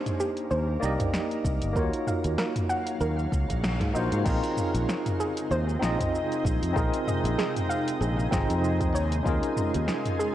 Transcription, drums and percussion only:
0.06 closed hi-hat soft
0.06 mid tom medium
0.06 shaker soft
0.20 shaker medium
0.37 closed hi-hat medium
0.37 shaker soft
0.51 shaker soft
0.83 shaker medium
1.00 kick medium
1.00 closed hi-hat medium
1.00 mid tom medium
1.00 shaker soft
1.14 snare medium
1.14 shaker soft
1.31 closed hi-hat soft
1.45 kick loud
1.45 shaker medium
1.62 closed hi-hat medium
1.62 shaker soft
1.76 kick loud
1.76 shaker soft
1.94 closed hi-hat soft
2.07 mid tom medium
2.07 shaker medium
2.24 closed hi-hat medium
2.24 shaker soft
2.38 snare loud
2.38 shaker soft
2.56 closed hi-hat soft
2.56 mid tom medium
2.56 shaker soft
2.70 shaker medium
2.87 closed hi-hat medium
2.87 shaker soft
3.01 shaker soft
3.19 shaker soft
3.32 kick loud
3.32 shaker medium
3.50 kick medium
3.50 closed hi-hat medium
3.50 shaker soft
3.64 snare medium
3.64 shaker soft
3.81 kick medium
3.81 snare soft
3.81 closed hi-hat soft
3.96 shaker medium
4.12 closed hi-hat medium
4.12 shaker soft
4.26 kick loud
4.26 crash loud
4.26 shaker soft
4.43 closed hi-hat soft
4.43 shaker soft
4.57 mid tom medium
4.57 shaker medium
4.75 closed hi-hat medium
4.75 shaker soft
4.89 snare medium
4.89 shaker soft
5.06 closed hi-hat soft
5.06 mid tom medium
5.06 shaker soft
5.20 shaker medium
5.37 closed hi-hat medium
5.37 shaker soft
5.52 shaker soft
5.69 shaker soft
5.82 snare medium
5.82 shaker medium
6.00 kick medium
6.00 closed hi-hat medium
6.00 mid tom medium
6.00 shaker soft
6.15 shaker soft
6.32 closed hi-hat soft
6.32 shaker soft
6.45 kick loud
6.45 shaker medium
6.63 closed hi-hat medium
6.63 shaker soft
6.76 kick loud
6.76 shaker soft
6.94 closed hi-hat soft
6.94 shaker soft
7.08 mid tom medium
7.08 shaker medium
7.25 closed hi-hat medium
7.25 shaker soft
7.39 snare medium
7.39 shaker soft
7.57 closed hi-hat soft
7.57 mid tom medium
7.57 shaker soft
7.71 shaker medium
7.88 closed hi-hat medium
7.88 shaker soft
8.02 shaker soft
8.19 shaker soft
8.32 kick loud
8.32 snare medium
8.32 shaker medium
8.50 closed hi-hat medium
8.50 shaker soft
8.64 shaker soft
8.81 kick loud
8.81 closed hi-hat soft
8.81 shaker soft
8.95 shaker medium
9.12 closed hi-hat medium
9.12 shaker soft
9.26 kick loud
9.26 shaker soft
9.43 closed hi-hat soft
9.43 shaker soft
9.56 mid tom medium
9.56 shaker medium
9.74 closed hi-hat medium
9.74 shaker soft
9.88 snare medium
9.88 shaker soft
10.05 closed hi-hat soft
10.05 mid tom medium
10.05 shaker soft
10.20 shaker medium

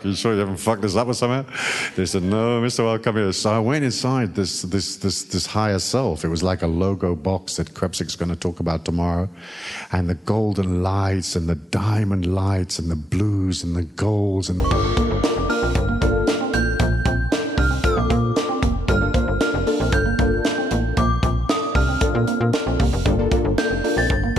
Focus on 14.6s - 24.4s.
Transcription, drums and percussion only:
14.71 kick loud
14.71 crash medium
14.97 kick loud
14.97 closed hi-hat medium
15.24 snare loud
15.24 closed hi-hat loud
15.50 open hi-hat medium
15.75 kick loud
15.75 closed hi-hat loud
16.02 kick medium
16.02 closed hi-hat medium
16.27 snare medium
16.27 closed hi-hat medium
16.54 closed hi-hat medium
16.80 kick loud
16.80 closed hi-hat loud
17.06 kick loud
17.06 closed hi-hat medium
17.32 snare loud
17.32 closed hi-hat loud
17.58 kick loud
17.58 open hi-hat medium
17.84 kick loud
17.84 closed hi-hat loud
18.10 kick medium
18.10 closed hi-hat medium
18.36 snare medium
18.36 closed hi-hat medium
18.63 kick loud
18.63 closed hi-hat medium
18.88 kick loud
18.88 closed hi-hat medium
19.14 kick loud
19.14 closed hi-hat medium
19.41 snare loud
19.41 closed hi-hat loud
19.67 open hi-hat medium
19.92 kick loud
19.92 closed hi-hat loud
20.19 kick medium
20.19 closed hi-hat medium
20.45 snare medium
20.45 closed hi-hat medium
20.71 closed hi-hat medium
20.97 kick loud
20.97 closed hi-hat loud
21.23 kick loud
21.23 closed hi-hat medium
21.49 snare loud
21.49 closed hi-hat loud
21.75 kick loud
21.75 open hi-hat medium
22.01 kick loud
22.01 closed hi-hat loud
22.27 closed hi-hat medium
22.53 snare medium
22.53 closed hi-hat medium
22.80 kick loud
22.80 open hi-hat medium
23.06 kick loud
23.06 closed hi-hat medium
23.32 kick loud
23.32 closed hi-hat medium
23.58 snare loud
23.58 closed hi-hat loud
23.84 open hi-hat medium
24.10 kick loud
24.10 closed hi-hat medium

